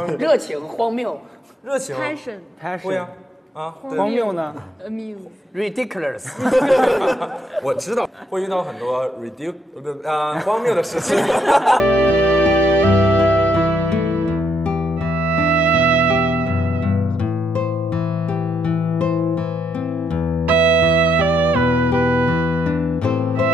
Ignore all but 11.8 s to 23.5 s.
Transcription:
Already playing: C2 C3 A3 E4 G4 A4 D5
12.08 E3
12.12 D5
12.46 G4
12.82 G2 E5
13.19 E4
13.54 E3 E4
13.92 A3
14.28 E2
14.66 G4
15.01 E3 E5
15.38 D4
15.74 B2
16.10 G4
16.46 F#2
16.82 G2
17.19 A2
17.55 C5
17.92 E3
18.28 G4
18.64 E3
19.01 C5
19.37 E3
19.74 C4
20.10 E2
20.49 B4 E5
20.82 E3
21.19 G4 D5
21.55 B2 B4
21.92 G4 B4
22.28 E3
22.66 D4
23.01 A2 E3 C4 G4 C5
23.39 C5 E5

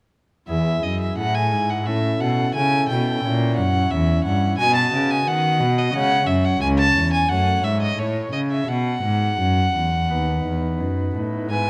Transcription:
0.48 E2 B3 E4 G#4 E5
0.83 F#2 D#5
1.01 E5
1.18 A2 F#5
1.34 G#5
1.52 G#2
1.70 F#5
1.86 A2 C#4 E4 A4 E5
2.20 B2 F#5
2.54 C#3 G#5
2.89 B2 G5
3.23 A#2 C#4 E4 C#5
3.56 F#2 F#5
3.91 E2 E5
4.24 G2 F#5
4.58 B2 B3 F#4 D#5 G#5
4.76 A5
4.93 C#3
5.11 G#5
5.25 D#3 F#5
5.60 B2
5.78 D#5
5.93 C#3 G#3 C#4 C#5 F#5
6.26 F#2 E5
6.44 F#5
6.61 C#2 G#5
6.78 A5
6.95 E2
7.13 G#5
7.29 F#2 A3 C#4 C#5 F#5
7.63 G#2 E5
7.82 D#5
7.98 A2 C#5
8.32 C#3 D#5
8.51 E5
8.67 B2 F#5
9.03 G#2
9.39 F#2
9.74 E2
10.09 D#2 B3 D#4 B4
10.45 E2
10.80 F#2
11.15 A2
11.50 G#2 B3 E4 B4 G#5

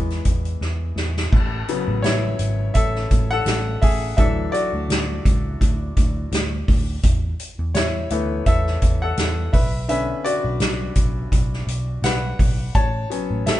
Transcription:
Already playing: E2 E3 G#3 B3 G#4 E5
0.10 snare, closed hi-hat
0.25 E2, kick, closed hi-hat
0.45 closed hi-hat
0.61 E2, snare
0.96 E2, snare
1.16 snare
1.32 A1, kick, crash
1.68 C#3 F#3 B3, closed hi-hat
1.88 A1
2.02 A1 E4 C#5, snare, closed hi-hat
2.39 G#1, closed hi-hat
2.74 A1 A4 E5, kick, closed hi-hat
2.95 snare
3.11 A1, kick, closed hi-hat
3.31 A4 F#5
3.46 A1, snare, closed hi-hat
3.82 A1 G#4 E5, kick, open hi-hat
4.17 D2 E3 F#3 D4 A4 E5, kick, closed hi-hat
4.52 F#4 D5, closed hi-hat
4.73 D2
4.88 D2, snare, closed hi-hat
5.25 C#2, kick, closed hi-hat
5.61 D2, kick, closed hi-hat
5.97 D2, kick, closed hi-hat
6.32 D2, snare, closed hi-hat
6.68 D2, kick, open hi-hat
7.03 E2, kick, closed hi-hat
7.39 closed hi-hat
7.59 E2
7.75 E2 E4 C#5, snare, closed hi-hat
8.10 D2 E3 A3 B3, closed hi-hat
8.46 E2 A4 E5, kick, closed hi-hat
8.66 snare
8.82 E2, kick, closed hi-hat
9.02 A4 F#5
9.17 E2, snare, closed hi-hat
9.53 B1 B4 E5, kick, open hi-hat
9.88 D3 B3 C#4 B4 E5, closed hi-hat
10.24 F#4 D5, closed hi-hat
10.45 B1
10.60 B1, snare, closed hi-hat
10.95 B1, kick, closed hi-hat
11.32 B1, kick, closed hi-hat
11.53 snare
11.67 B1, closed hi-hat
12.02 B1 B4 F#5, snare, closed hi-hat
12.39 B1, kick, open hi-hat
12.75 A1 C#5 A5, kick, closed hi-hat
13.10 F#3 B3 C#4, closed hi-hat
13.31 A1
13.46 A1 A4 E5, snare, closed hi-hat

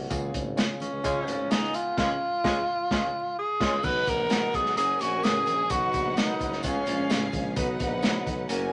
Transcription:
Already playing: A#3 F#4
0.10 C#2 C#3 F4 G#4 C#5, kick, closed hi-hat, tambourine, muted conga, low conga
0.34 G#1, kick, closed hi-hat, tambourine, high conga
0.45 high conga
0.57 F4 G#4 C#5, snare, closed hi-hat, tambourine, muted conga
0.69 high conga
0.80 C#2 C#4, closed hi-hat, tambourine, muted conga, low conga
0.92 C#2
1.03 C#3 F3 G#3 C#4 F4 G#4 C#5, kick, closed hi-hat, tambourine, muted conga, high conga
1.27 G#1 G#3 F4, closed hi-hat, tambourine, muted conga, high conga
1.50 C#2 B3 D#4 F4 G#4 D#5, snare, closed hi-hat, tambourine, high conga
1.64 snare
1.73 F4, closed hi-hat, tambourine, muted conga
1.97 C#2 C#3 G#3 F4 G#4 C#5, kick, snare, crash
2.44 C#2 G#3 F4 G#4 C#5, kick, snare
2.91 C#2 G#3 F4 G#4 C#5, kick, snare
3.39 G#4
3.60 C#2 G#3 F4 G#4 C#5, kick, snare, crash
3.83 B1 B3 D#4 F#4 B4 F#5, kick, crash, tambourine, muted conga, low conga
4.06 A#1 A#4, kick, closed hi-hat, tambourine, high conga
4.18 high conga
4.29 A#3 D#4 F#4 G#4, snare, closed hi-hat, tambourine
4.42 high conga
4.53 B1 B3 G#4, kick, closed hi-hat, tambourine, low conga
4.66 snare
4.76 F#1 C#4 F#4 G#4 A#4 G#5, closed hi-hat, tambourine, muted conga, high conga
4.99 A#1 F#4, closed hi-hat, tambourine, high conga
5.23 A1 C#4 F#4 G#4 A#4, snare, closed hi-hat, tambourine, muted conga, high conga
5.46 A#1, closed hi-hat, tambourine, low conga
5.70 B1 B2 D#4 F#4 B4 F#5, kick, closed hi-hat, tambourine, muted conga, low conga
5.93 A#1, kick, closed hi-hat, tambourine, muted conga, high conga
6.05 high conga
6.17 B1 D#4 F#4 A#4, snare, closed hi-hat, tambourine
6.28 high conga
6.39 F#1 C#4 A#4, kick, closed hi-hat, tambourine, muted conga, low conga
6.53 snare
6.63 C#2 C#3 B3 C#4 F4 G#4 C#5 F5, kick, closed hi-hat, tambourine, muted conga, high conga
6.86 A#1 G#3 F4, closed hi-hat, tambourine, muted conga, high conga
7.10 A1 F4 G#4 C#5, snare, closed hi-hat, tambourine, muted conga, high conga
7.32 A#1, kick, closed hi-hat, tambourine, muted conga, low conga
7.55 B1 B3 D#4 F#4 B4 F#5, kick, closed hi-hat, tambourine, muted conga, low conga
7.79 A#1, kick, closed hi-hat, tambourine, high conga
7.91 high conga
8.02 D#4 F#4 C#5, snare, closed hi-hat, tambourine
8.15 high conga
8.26 B1, kick, closed hi-hat, tambourine, muted conga, low conga
8.48 F#1 A#3 C#4 F#4 A#4 G#5, closed hi-hat, tambourine, muted conga, high conga

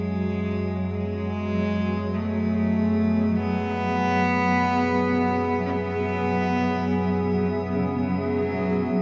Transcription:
Already playing: F#2 B2 F#3 G#3 B3 F#4 G#4 C#5
0.94 G#3
1.76 E5
2.14 A3
3.36 B3
5.66 C#4
5.71 B3
7.73 C#3
8.07 F#3

